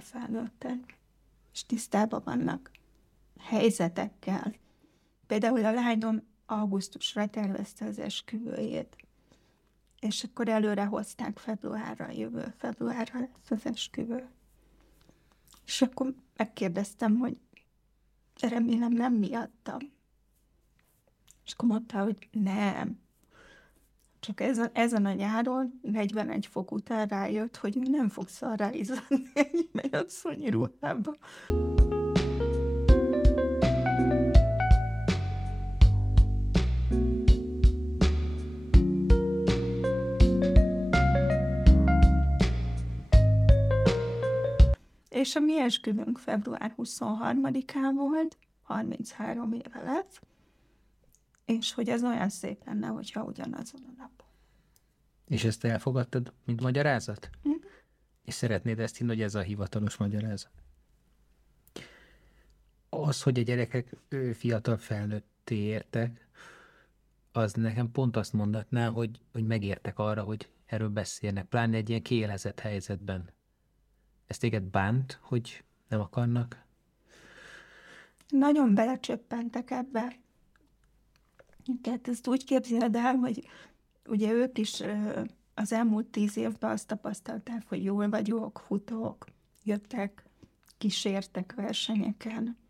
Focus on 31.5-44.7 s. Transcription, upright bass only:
Already playing: D#2
32.16 C#2
32.89 D2
33.62 B1
34.35 A1
35.09 F#1
35.82 G1
36.55 B1
37.13 muted upright bass stroke
37.28 D2
38.01 D2
38.74 D#2
39.48 A#1
40.21 G#1
40.94 C2
41.67 C#2
42.40 A#1
42.99 muted upright bass stroke
43.14 G#1
43.87 A#1
44.60 B1

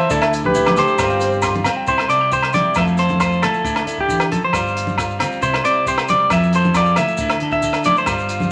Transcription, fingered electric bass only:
0.11 D2
0.99 G1
1.87 C2
2.09 C3
2.76 F2
3.64 D2
3.87 D3
4.53 G1
5.42 C2
5.65 C3
6.30 F2
7.18 D2
7.42 D3
8.07 G1

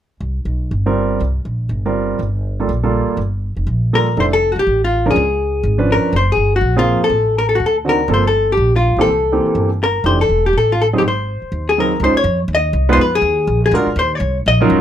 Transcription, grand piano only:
0.86 G3 C4 F4 A#4
1.85 G3 C4 F4 A#4
2.60 G3 A#3 F4 A4
2.83 G3 A#3 F4 A4
3.93 G3 A#3 F4 A4
4.17 G3 D4 E4 A4
5.06 F3 C#4 D4 A#4
5.78 F3 C#4 D4 B4
6.77 F3 A#3 C4 G#4
7.85 D#3 C4 D4 F#4
8.08 F3 A#3 C4 A4
8.98 E3 A#3 C4 G4
9.32 E3 A#3 C4 G4
10.05 E3 A3 D4 G4
10.93 F#3 C4 D#4 G#4
11.78 F#3 C4 D#4 G#4
12.03 G#3 C#4 D#4 F4 C5
12.89 G#3 B3 D#4 F4 B4
13.74 G#3 D4 F4 F#4 A#4
14.61 F#3 C#4 D#4 F4 A#4

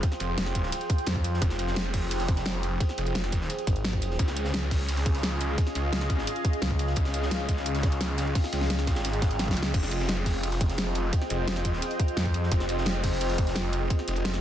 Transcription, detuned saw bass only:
0.20 F1
0.38 F1
1.42 F1
2.98 F1
4.19 C#2
5.75 C#2
5.93 C#2
6.97 C#2
8.53 C#2
8.70 C#2
9.05 G#1
9.57 C#2
9.74 F1
11.30 F1
12.52 F1
14.08 F1
14.25 F1

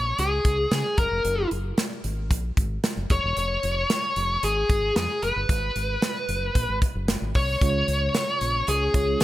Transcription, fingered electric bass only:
Already playing: A#1
0.18 C#2
0.45 C#2
0.71 C#3
0.98 F#1
1.11 F1
1.25 F#1
1.51 F#1
2.04 G#1
2.31 A#1
2.57 G#1
2.97 F#1
3.10 F1
3.24 E1
3.37 F1
3.63 F1
4.16 F1
4.43 G#1
4.70 G#1
4.96 F2
5.23 F1
5.36 G1
5.49 G#1
5.76 G#1
6.29 F#1
6.55 A#1
6.68 G#1
6.95 F#1
7.22 G#1
7.35 C2
7.61 C#2
7.88 C#2
8.41 A#1
8.68 C#2
8.94 C#2

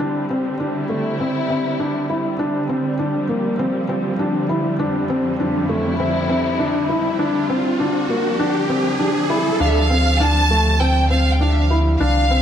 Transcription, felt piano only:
0.00 D4
0.30 C4
0.60 D4
0.89 A3
1.20 C4
1.50 C4
1.80 D4
2.09 E4
2.39 D4
2.69 C4
2.99 D4
3.29 A#3
3.59 C4
3.89 C4
4.19 D4
4.49 E4
4.79 D4
5.10 C4
5.40 D4
5.69 A3
6.00 C4
6.29 C4
6.59 D4
6.89 E4
7.19 D4
7.50 C4
7.80 D4
8.10 A#3
8.40 D4
8.70 C4
8.99 D4
9.30 E4
9.60 D4
9.90 C4
10.20 D4
10.51 A3
10.80 C4
11.10 C4
11.41 D4
11.71 E4
12.00 D4
12.31 C4

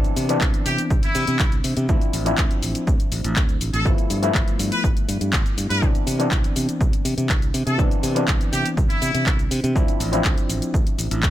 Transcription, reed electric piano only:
Already playing: E3 B3 C4 D4
0.28 E3 B3 C4 D4
1.89 F3 C4 D4 E4
2.25 F3 C4 D4 E4
3.85 F3 A3 B3 E4
4.22 F3 A3 B3 E4
5.82 E3 B3 C4 D4
6.18 E3 B3 C4 D4
7.78 E3 B3 C4 D4
8.15 E3 B3 C4 D4
9.75 F3 C4 D4 E4
10.12 F3 C4 D4 E4

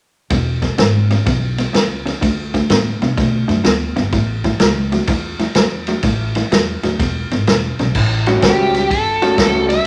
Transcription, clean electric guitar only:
0.30 E2 B2
0.62 E2 B2
0.78 E2 C#3
1.11 E2 C#3
1.26 E2 B2
1.58 E2 B2
1.73 E2 C#3
2.06 E2 C#3
2.21 D3 A3
2.54 D3 A3
2.70 D3 B3
3.02 D3 B3
3.18 D3 A3
3.48 D3 A3
3.64 D3 B3
3.96 D3 B3
4.13 A2 E3
4.44 A2 E3
4.60 A2 F#3
4.92 A2 F#3
5.09 A2 E3
5.40 A2 E3
5.56 A2 F#3
5.88 A2 F#3
6.03 A2 E3
6.36 A2 E3
6.52 A2 F#3
6.83 A2 F#3
6.99 E2 B2
7.32 E2 B2
7.48 E2 C#3
7.80 E2 C#3
8.27 A2 G3 C#4 F#4
8.42 A2 G3 C#4 F#4
9.22 A2 G3 C#4 F#4
9.39 A2 G3 C#4 F#4

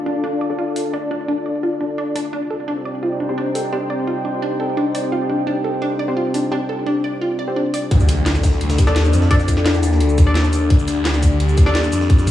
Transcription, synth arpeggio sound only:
0.06 D4
0.24 D4
0.41 D5
0.59 F4
0.76 D4
0.93 D4
1.11 D4
1.28 D4
1.46 D5
1.63 F4
1.81 D4
1.98 D4
2.16 D4
2.33 D4
2.50 A4
2.68 D4
2.85 D5
3.03 F4
3.20 D4
3.38 D4
3.55 A4
3.73 D4
3.90 D5
4.07 F4
4.25 D4
4.42 D4
4.60 A4
4.77 D4
4.95 D5
5.12 F4
5.30 D4
5.47 D4
5.64 A4
5.82 D4
5.99 D5
6.17 F4
6.34 D4
6.52 D4
6.69 A4
6.87 D4
7.04 D5
7.21 F4
7.39 D5
7.56 D4
7.74 D5

